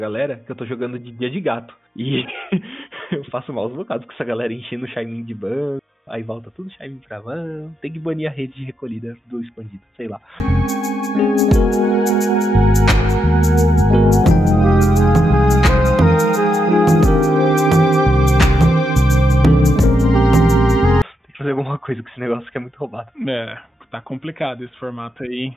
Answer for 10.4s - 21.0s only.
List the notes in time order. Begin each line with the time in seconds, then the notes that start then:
Already playing: G#3 C4 C#4 A#4 G5 G#5 C#6
10.48 F1
10.69 shaker
10.84 shaker
11.03 shaker
11.15 G#3 C4 C#4 G#4
11.38 shaker
11.48 G#3 B3 A#4 F#5, kick
11.53 F#4 A#4, shaker
11.73 shaker
12.07 shaker
12.21 shaker
12.41 shaker
12.55 G#1
12.75 shaker
12.89 kick, clap, shaker
13.09 shaker
13.24 D#2
13.44 shaker
13.58 shaker
13.78 G#1, shaker
13.90 G#3 B3 F#4
13.94 A#4
14.12 shaker
14.23 F1 F3 G#3 G5 D#6, kick, low conga, shaker
14.28 G#3 D#4 F5 G5
14.47 shaker
14.63 G4
14.82 shaker
14.96 G#4, shaker
15.15 low conga, shaker
15.30 C2 G#4
15.50 shaker
15.64 C5, kick, clap, shaker
15.86 shaker
15.99 F2 A#4, low conga
16.19 shaker
16.34 G#4, shaker
16.54 shaker
16.68 F3 G#3 D#4 F4 G#4
16.87 low conga, shaker
17.00 D#3 C4 C5 G5 D6, kick, shaker
17.05 D4 G4 A#4
17.23 shaker
17.58 shaker
17.72 low conga, shaker
17.93 shaker
18.06 C2
18.27 shaker
18.41 kick, clap, shaker
18.61 low conga, shaker
18.96 C2, shaker
19.10 shaker
19.30 shaker
19.43 D#3 C4 D4, low conga
19.48 A4
19.65 shaker
19.76 A#1 G#3 C4 A#4 A#5, kick
19.80 C#4 A#4 C6, shaker
20.00 shaker
20.15 G4
20.33 low conga, shaker
20.49 shaker
20.70 shaker
20.83 F1 G#4